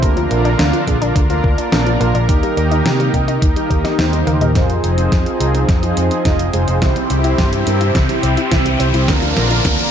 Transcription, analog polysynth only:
0.02 A#3 D4 F4 A#4
0.45 A#3 D4 F4 A#4
0.87 A#3 D4 F4 G#4
1.30 A#3 D4 F4 A#4
1.72 A#3 D4 F4 D5
2.00 A#3 D4 F4 A#4
2.29 A#3 D#4 G4 A#4
2.71 A#3 D#4 G4 A#4
3.14 A#3 D#4 G4 A#4
3.56 A#3 D#4 G4 A#4
3.99 A#3 D#4 G4 C5
4.41 A#3 D#4 G4 A#4
4.55 D#4 F4 G#4 C5
4.98 D#4 F4 G#4 C5
5.40 D#4 F4 G#4 A#4
5.83 D#4 F4 G#4 C5
6.25 D#4 F4 G#4 D#5
6.53 D#4 F4 G#4 C5
6.82 C4 E4 G4 C5
7.24 C4 E4 G4 C5
7.67 C4 E4 G4 A#4
8.09 C4 E4 G4 C5
8.52 C4 E4 G4 E5
8.80 C4 E4 G4 C5
9.08 A#3 D4 F4 A#4
9.51 A#3 D4 F4 A#4

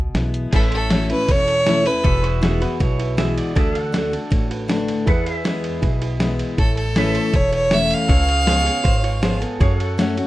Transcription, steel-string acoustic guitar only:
Already playing: B2
0.15 E3 G#3 B3 E4
0.53 A2
0.90 E3 A3 C#4 E4
1.09 C#4 E4
1.29 E2
1.66 E3 A3 C#4 E4
1.85 C#4 E4
2.04 E2
2.42 E3 G#3 B3 F#4
2.60 B3 F#4
2.80 B2
3.17 E3 G#3 B3 F#4
3.55 D3
3.92 D3 A3 D4 F#4
4.11 D4 F#4
4.30 A2
4.68 D3 A3 D4 F#4
5.07 E2
5.44 E3 G#3 B3 E4
5.82 B2
6.20 E3 G#3 B3 E4
6.58 A2
6.96 E3 A3 C#4 E4
7.34 E2
7.71 E3 A3 C#4 E4
8.08 C#3
8.45 F3 G#3 B3 G#4
8.65 B3 G#4
8.85 G#2
9.21 F3 G#3 B3 G#4
9.41 B3 G#4
9.60 F#2
9.98 F#3 A3 C#4 F#4
10.17 C#4 F#4

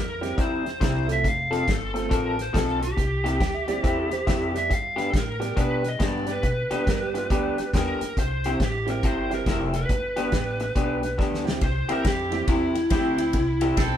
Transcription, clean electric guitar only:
0.21 muted clean electric guitar stroke
0.37 C3 G3 C4 E4
0.65 muted clean electric guitar stroke
0.80 C3 G3 C4 E4
1.08 muted clean electric guitar stroke
1.24 muted clean electric guitar stroke
1.51 F3 C4 F4 A4
1.67 muted clean electric guitar stroke
1.94 muted clean electric guitar stroke
2.09 F3 C4 F4 A4
2.37 muted clean electric guitar stroke
2.53 F3 C4 F4 A4
2.81 muted clean electric guitar stroke
2.97 muted clean electric guitar stroke
3.24 C3 C4 E4 G4
3.40 muted clean electric guitar stroke
3.68 muted clean electric guitar stroke
3.83 C3 C4 E4 G4
4.10 muted clean electric guitar stroke
4.26 C3 C4 E4 G4
4.53 muted clean electric guitar stroke
4.69 muted clean electric guitar stroke
4.96 G3 B3 D4 G4
5.12 muted clean electric guitar stroke
5.40 muted clean electric guitar stroke
5.56 G3 B3 D4 G4
5.84 muted clean electric guitar stroke
5.99 G3 B3 D4 G4
6.27 muted clean electric guitar stroke
6.43 muted clean electric guitar stroke
6.71 G3 B3 D4 G4
6.86 muted clean electric guitar stroke
7.14 muted clean electric guitar stroke
7.30 G3 B3 D4 G4
7.59 muted clean electric guitar stroke
7.74 G3 B3 D4 G4
8.02 muted clean electric guitar stroke
8.18 muted clean electric guitar stroke
8.46 C3 C4 E4 G4
8.62 muted clean electric guitar stroke
8.89 muted clean electric guitar stroke
9.04 C3 C4 E4 G4
9.31 muted clean electric guitar stroke
9.47 C3 C4 E4 G4
9.74 muted clean electric guitar stroke
9.90 muted clean electric guitar stroke
10.16 G3 B3 D4 G4
10.33 muted clean electric guitar stroke
10.61 muted clean electric guitar stroke
10.75 G3 B3 D4 G4
11.03 muted clean electric guitar stroke
11.18 G3 B3 D4 G4
11.46 muted clean electric guitar stroke
11.62 muted clean electric guitar stroke
11.89 C3 C4 E4 G4
12.05 muted clean electric guitar stroke
12.33 muted clean electric guitar stroke
12.48 C3 C4 E4 G4
12.75 muted clean electric guitar stroke
12.91 C3 C4 E4 G4
13.19 muted clean electric guitar stroke
13.34 muted clean electric guitar stroke
13.62 C3 C4 E4 G4
13.78 muted clean electric guitar stroke

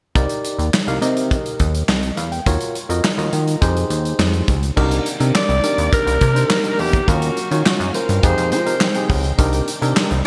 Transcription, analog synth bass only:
0.15 C2
0.58 D#2
0.88 C2
1.02 C3
1.60 D#2
1.88 C2
2.17 E2
2.46 D#2
2.89 F2
3.18 D#2
3.33 D#3
3.62 F2
3.90 D#2
4.19 F2
4.48 C#2
4.77 C2
5.20 C3
5.49 C2
5.78 D#2
6.07 C2
6.21 C3
6.79 E2
7.08 D#2
7.51 D#3
7.80 F#2
8.09 G2
8.23 F2
8.37 F2
8.52 F3
9.10 C#2
9.38 C2
9.82 C3
10.11 C2

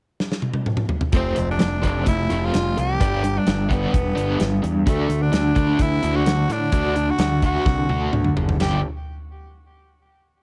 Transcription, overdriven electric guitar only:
1.13 F3 A3 C4
1.36 F3 A3
1.59 F3 A3
1.82 F3 A3 C4
2.07 F3 A3
2.30 F3 A3 C4
2.54 F3 A3
2.77 F3 A3
3.00 G3 B3 D4
3.24 G3 D4
3.47 G3 D4
3.69 G3 B3 D4
3.93 G3 D4
4.15 G3 B3 D4
4.40 G3 D4
4.63 G3 D4
4.86 D3 D4 F#4
5.09 D3 D4
5.32 D3 D4
5.55 D3 D4 F#4
5.79 D3 D4
6.03 D3 D4 F#4
6.26 D3 D4
6.49 D3 D4
6.73 D3 D4 F#4
6.96 D3 D4
7.20 D3 D4
7.43 D3 D4 F#4
7.66 D3 D4
7.89 D3 D4 F#4
8.12 D3 D4
8.37 D3 D4
8.60 G2 D3 G3 B3 D4 G4

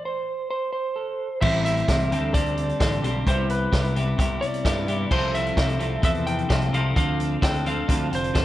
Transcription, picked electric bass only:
1.42 A1
1.88 C2
2.11 D2
2.81 A1
3.02 B1
3.26 C2
3.72 C2
4.19 C2
4.65 G2
5.11 C2
5.57 C2
6.03 E2
6.50 C2
6.72 C2
6.96 D2
7.42 D2
7.89 D2
8.11 F1
8.35 G1

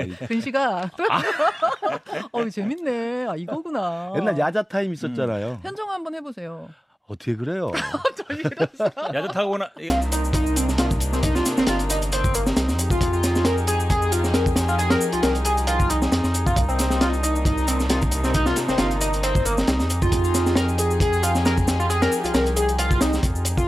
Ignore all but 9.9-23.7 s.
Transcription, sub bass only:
Already playing: C2
11.58 G1
11.68 G1
12.57 C2
12.69 F2
13.01 F2
15.13 C2
15.23 C2
16.12 F2
16.24 F2
16.56 C2
18.69 G1
18.79 G1
19.68 C2
19.80 F2
20.12 F2
22.24 C2
22.34 C2
23.23 F2
23.35 F2

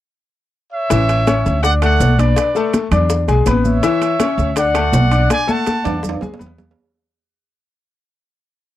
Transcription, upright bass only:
0.91 A1
1.46 D2
2.00 B1
2.91 E2
3.28 B1
3.47 A1
4.38 D2
4.92 B1
5.85 E2
6.22 D2
6.40 E2

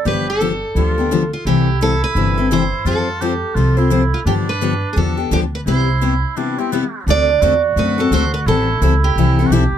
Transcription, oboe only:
0.06 G4
0.76 F4
1.46 E4
2.85 F4
3.21 G4
3.55 F4
3.77 E4
4.26 D4
5.66 E4
6.37 D4
6.59 C4
6.72 B3
7.07 D4
7.42 F#4
8.46 E4
9.46 F#4
9.52 G4

